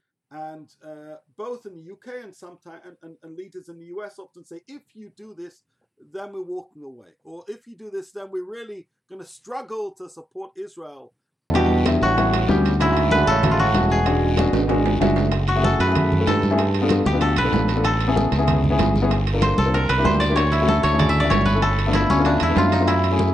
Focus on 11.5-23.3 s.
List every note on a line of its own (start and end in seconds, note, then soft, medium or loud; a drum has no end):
11.50 11.96 E2 medium
11.50 11.61 F#4 medium
11.50 12.97 A4 medium
11.50 12.70 B4 medium
11.50 12.26 C#5 loud
11.50 high bongo medium
11.54 11.84 B2 medium
11.54 11.76 G3 medium
11.54 11.77 B3 medium
11.54 11.77 D4 medium
11.54 11.77 F#4 medium
11.54 12.09 G4 medium
11.54 high conga soft
11.54 high timbale medium
11.54 long guiro medium
11.70 high bongo soft
11.70 high conga soft
11.86 12.08 G3 medium
11.86 12.08 B3 medium
11.86 12.08 D4 medium
11.86 12.09 E4 medium
11.86 high bongo medium
11.86 high conga medium
11.86 high timbale medium
11.86 short guiro medium
12.01 12.46 A1 medium
12.01 12.46 A2 medium
12.01 13.57 F#4 medium
12.01 high conga soft
12.01 short guiro medium
12.17 12.39 G3 medium
12.17 12.39 B3 medium
12.17 12.40 C#4 medium
12.17 12.40 E4 medium
12.17 high bongo medium
12.17 high conga soft
12.17 high timbale medium
12.17 long guiro medium
12.33 high bongo soft
12.33 high conga soft
12.33 high timbale loud
12.48 13.22 D2 medium
12.48 12.70 G3 medium
12.48 12.71 B3 medium
12.48 12.71 C#4 medium
12.48 12.71 G4 loud
12.48 high bongo soft
12.48 low bongo medium
12.48 high conga medium
12.48 short guiro medium
12.64 high conga soft
12.64 high timbale medium
12.64 short guiro medium
12.79 13.11 G#2 medium
12.79 13.02 G#3 medium
12.79 13.02 C#4 medium
12.79 13.03 E4 medium
12.79 13.57 E4 medium
12.79 13.03 F#4 medium
12.79 high bongo medium
12.79 high conga soft
12.79 high timbale medium
12.79 long guiro medium
12.96 high bongo soft
12.96 high conga soft
12.96 high timbale medium
13.11 13.28 D3 medium
13.11 13.34 G#3 medium
13.11 13.34 C#4 medium
13.11 13.34 E4 medium
13.11 13.34 F#4 medium
13.11 14.89 B4 loud
13.11 high bongo medium
13.11 high conga medium
13.11 short guiro medium
13.27 13.72 A1 medium
13.27 13.51 C#3 medium
13.27 13.97 A4 loud
13.27 high conga soft
13.27 short guiro medium
13.43 13.65 G#3 medium
13.43 13.65 C#4 medium
13.43 13.66 E4 medium
13.43 13.66 F#4 medium
13.43 high bongo medium
13.43 high conga soft
13.43 low conga medium
13.43 high timbale medium
13.43 long guiro medium
13.51 13.59 G#2 medium
13.51 13.66 F4 medium
13.59 13.89 A2 medium
13.59 15.48 F#4 medium
13.59 high bongo soft
13.59 high conga soft
13.74 14.48 E1 medium
13.74 13.97 G#3 medium
13.74 13.97 C#4 medium
13.74 13.97 E4 medium
13.74 13.97 F#4 medium
13.74 high bongo soft
13.74 low bongo medium
13.74 high conga medium
13.74 high timbale medium
13.74 short guiro medium
13.90 14.98 B2 medium
13.90 15.70 G#4 medium
13.90 short guiro medium
14.06 14.28 G#3 medium
14.06 14.28 C#4 medium
14.06 14.29 D4 medium
14.06 14.29 F#4 medium
14.06 high bongo medium
14.06 high conga soft
14.06 high timbale medium
14.06 long guiro medium
14.22 high bongo soft
14.22 high conga soft
14.37 14.60 G#3 medium
14.37 14.60 C#4 medium
14.37 14.60 D4 medium
14.37 14.61 F#4 medium
14.37 high bongo medium
14.37 high conga medium
14.37 high timbale medium
14.37 short guiro medium
14.53 14.97 G#1 medium
14.53 high conga soft
14.53 high timbale medium
14.53 short guiro medium
14.68 14.91 G#3 medium
14.68 14.91 C#4 medium
14.68 14.91 D4 medium
14.68 14.92 F#4 medium
14.68 high bongo medium
14.68 high conga soft
14.68 high timbale medium
14.68 long guiro medium
14.85 15.00 G#5 medium
14.85 high bongo soft
14.85 high conga soft
14.85 low timbale medium
15.00 15.74 F#1 medium
15.00 15.23 G#3 loud
15.00 15.23 C#4 medium
15.00 15.23 D4 medium
15.00 15.23 F#4 loud
15.00 15.30 E5 medium
15.00 high bongo soft
15.00 low bongo medium
15.00 high conga medium
15.00 low timbale medium
15.00 short guiro medium
15.16 high conga soft
15.16 low timbale medium
15.16 short guiro medium
15.32 high bongo medium
15.32 high conga soft
15.32 high timbale medium
15.32 long guiro medium
15.48 17.12 F#4 medium
15.48 high conga soft
15.48 high timbale medium
15.56 15.78 A3 medium
15.56 15.78 C#4 medium
15.56 15.79 E4 medium
15.56 15.79 G#4 medium
15.63 16.27 A4 medium
15.63 high bongo medium
15.63 high conga medium
15.63 low timbale medium
15.63 short guiro medium
15.79 16.24 F#2 medium
15.79 17.38 B4 medium
15.79 high conga soft
15.79 high timbale medium
15.79 short guiro medium
15.87 16.10 A3 medium
15.87 16.10 C#4 medium
15.87 16.10 E4 medium
15.87 16.10 G#4 medium
15.95 high bongo medium
15.95 high conga soft
15.95 low conga medium
15.95 high timbale medium
15.95 long guiro medium
16.12 high conga soft
16.12 low conga medium
16.19 16.41 A3 medium
16.19 16.41 C#4 medium
16.19 16.42 E4 medium
16.19 16.42 A4 medium
16.27 17.01 G2 medium
16.27 17.21 A4 medium
16.27 high bongo medium
16.27 low bongo medium
16.27 high conga medium
16.27 high timbale medium
16.27 low timbale medium
16.27 short guiro medium
16.42 high conga medium
16.42 short guiro medium
16.51 16.59 A3 medium
16.51 16.59 C#4 medium
16.51 16.59 E4 medium
16.51 16.59 G#4 loud
16.58 high bongo medium
16.58 high conga soft
16.58 high timbale medium
16.58 long guiro medium
16.74 high bongo soft
16.74 high conga soft
16.74 high timbale medium
16.82 17.04 B3 medium
16.82 17.05 D4 medium
16.82 17.05 F4 medium
16.82 17.05 A4 medium
16.89 high bongo medium
16.89 high conga medium
16.89 high timbale medium
16.89 low timbale medium
16.89 short guiro medium
17.06 17.35 D2 medium
17.06 19.10 G4 medium
17.06 high conga medium
17.06 short guiro medium
17.13 17.35 B3 medium
17.13 17.36 D4 medium
17.13 17.36 F4 medium
17.13 17.36 B4 medium
17.21 17.84 A4 medium
17.21 high bongo medium
17.21 high conga soft
17.21 high timbale medium
17.21 long guiro medium
17.36 17.52 B1 medium
17.36 19.16 B4 medium
17.36 high conga soft
17.36 high timbale loud
17.43 17.66 B3 medium
17.43 17.67 D4 medium
17.43 17.67 F4 medium
17.43 17.67 A4 medium
17.53 18.26 A1 medium
17.53 high bongo medium
17.53 low bongo medium
17.53 high conga medium
17.53 low timbale medium
17.53 short guiro medium
17.68 high bongo soft
17.68 high conga soft
17.68 high timbale medium
17.68 short guiro medium
17.75 17.84 B3 medium
17.75 17.84 D4 medium
17.75 17.85 F4 medium
17.75 17.85 A4 medium
17.84 19.58 A4 medium
17.84 high bongo medium
17.84 high conga soft
17.84 high timbale medium
17.84 long guiro medium
18.01 high conga soft
18.01 high timbale medium
18.07 18.30 B3 medium
18.07 18.30 C#4 medium
18.07 18.31 E4 medium
18.07 18.31 G#4 medium
18.16 high bongo medium
18.16 high conga medium
18.16 low timbale medium
18.16 short guiro medium
18.32 18.76 C#2 medium
18.32 high conga soft
18.32 high timbale medium
18.32 short guiro medium
18.38 18.61 B3 medium
18.38 18.61 C#4 medium
18.38 18.62 E4 medium
18.38 18.62 G#4 medium
18.48 high bongo medium
18.48 high conga soft
18.48 low conga medium
18.48 high timbale medium
18.48 long guiro medium
18.64 high conga soft
18.64 low conga medium
18.70 18.93 B3 medium
18.70 18.93 C#4 medium
18.70 18.93 E4 medium
18.70 18.94 G#4 loud
18.79 19.52 G1 medium
18.79 high bongo medium
18.79 low bongo medium
18.79 high conga medium
18.79 high timbale medium
18.79 low timbale medium
18.79 short guiro medium
18.96 high conga medium
18.96 short guiro medium
19.02 19.10 B3 medium
19.02 19.11 C#4 medium
19.02 19.11 E4 medium
19.02 19.11 G#4 loud
19.11 high bongo medium
19.11 high conga soft
19.11 high timbale medium
19.11 long guiro medium
19.27 high bongo soft
19.27 high conga soft
19.27 high timbale medium
19.34 19.56 A#3 medium
19.34 19.56 D4 medium
19.34 19.57 F4 medium
19.34 19.57 A4 medium
19.42 19.95 C5 medium
19.42 high bongo medium
19.42 high conga medium
19.42 high timbale medium
19.42 low timbale medium
19.42 short guiro medium
19.58 19.88 C2 medium
19.58 19.80 A4 medium
19.58 high bongo soft
19.58 high conga medium
19.58 short guiro medium
19.66 19.74 A#3 medium
19.66 19.74 D4 medium
19.66 19.74 F4 medium
19.66 19.74 C5 medium
19.74 19.95 A#4 medium
19.74 high bongo medium
19.74 high conga soft
19.74 high timbale medium
19.74 long guiro medium
19.89 20.04 C2 medium
19.89 20.11 B4 medium
19.89 high conga soft
19.89 high timbale loud
19.97 20.20 A#3 medium
19.97 20.20 D4 medium
19.97 20.20 E4 medium
19.97 20.20 G4 medium
20.05 20.78 D2 medium
20.05 20.42 C5 medium
20.05 high bongo medium
20.05 low bongo medium
20.05 high conga medium
20.05 low timbale medium
20.05 short guiro medium
20.20 20.42 D5 medium
20.20 high bongo soft
20.20 high timbale medium
20.20 short guiro medium
20.30 20.37 A#3 medium
20.30 20.37 D4 medium
20.30 20.38 E4 medium
20.30 20.38 G4 medium
20.36 20.83 C#5 medium
20.36 high bongo medium
20.36 high conga soft
20.36 high timbale medium
20.36 long guiro medium
20.52 21.94 E4 medium
20.52 high conga soft
20.52 high timbale medium
20.61 20.83 A3 medium
20.61 20.83 C#4 medium
20.61 20.83 E4 medium
20.61 20.84 F#4 medium
20.68 21.62 A4 medium
20.68 high bongo medium
20.68 high conga medium
20.68 low timbale medium
20.68 short guiro medium
20.83 21.28 D2 medium
20.83 21.05 C#5 medium
20.83 high conga soft
20.83 high timbale medium
20.83 short guiro medium
20.93 21.14 A3 medium
20.93 21.15 C#4 medium
20.93 21.15 E4 medium
20.93 21.15 G#4 medium
20.99 21.20 D5 medium
20.99 high bongo medium
20.99 high conga soft
20.99 low conga medium
20.99 high timbale medium
20.99 long guiro medium
21.09 22.64 E5 medium
21.16 high conga soft
21.20 21.45 A3 medium
21.20 21.46 C#4 medium
21.20 21.36 D5 medium
21.24 21.46 E4 medium
21.24 21.46 F#4 medium
21.30 22.04 G1 medium
21.30 22.31 C#5 medium
21.30 high bongo medium
21.30 low bongo medium
21.30 high conga medium
21.30 high timbale medium
21.30 low timbale medium
21.30 short guiro medium
21.45 23.23 B4 medium
21.45 high conga medium
21.45 short guiro medium
21.54 21.62 A3 medium
21.54 21.63 C#4 medium
21.54 21.63 E4 medium
21.54 21.63 A4 medium
21.62 23.34 A4 medium
21.62 high bongo medium
21.62 high conga soft
21.62 high timbale medium
21.62 long guiro medium
21.79 high bongo soft
21.79 high conga soft
21.79 high timbale medium
21.86 22.08 A3 medium
21.86 22.09 B3 medium
21.86 22.09 D4 medium
21.86 22.09 F4 medium
21.93 22.42 E4 medium
21.93 high bongo medium
21.93 high conga medium
21.93 high timbale medium
21.93 low timbale medium
21.93 short guiro medium
22.10 22.39 D2 medium
22.10 22.31 C#4 medium
22.10 high bongo soft
22.10 high conga loud
22.10 short guiro medium
22.18 22.40 A3 medium
22.18 22.40 B3 medium
22.18 22.40 D4 medium
22.18 22.41 F4 medium
22.25 22.79 D4 medium
22.25 high bongo medium
22.25 high conga soft
22.25 high timbale medium
22.25 long guiro medium
22.40 22.56 E2 medium
22.40 22.64 E4 medium
22.40 high conga soft
22.40 high timbale medium
22.49 22.71 A3 medium
22.49 22.71 B3 medium
22.49 22.72 D4 medium
22.49 22.72 E4 medium
22.56 23.30 F#2 medium
22.56 22.93 F4 medium
22.56 high bongo medium
22.56 low bongo medium
22.56 high conga medium
22.56 low timbale medium
22.56 short guiro medium
22.72 22.93 D#4 medium
22.72 high bongo soft
22.72 high conga soft
22.72 high timbale medium
22.72 short guiro medium
22.80 22.88 A3 medium
22.80 22.88 B3 medium
22.80 22.89 D4 medium
22.80 22.89 F4 medium
22.87 23.34 E4 medium
22.87 high bongo medium
22.87 high conga soft
22.87 high timbale medium
22.87 long guiro medium
23.04 high conga soft
23.04 high timbale medium
23.11 23.34 A3 medium
23.11 23.34 C#4 medium
23.11 23.34 E4 medium
23.11 23.34 G#4 medium
23.19 high bongo medium
23.19 high conga medium
23.19 low timbale medium
23.19 short guiro medium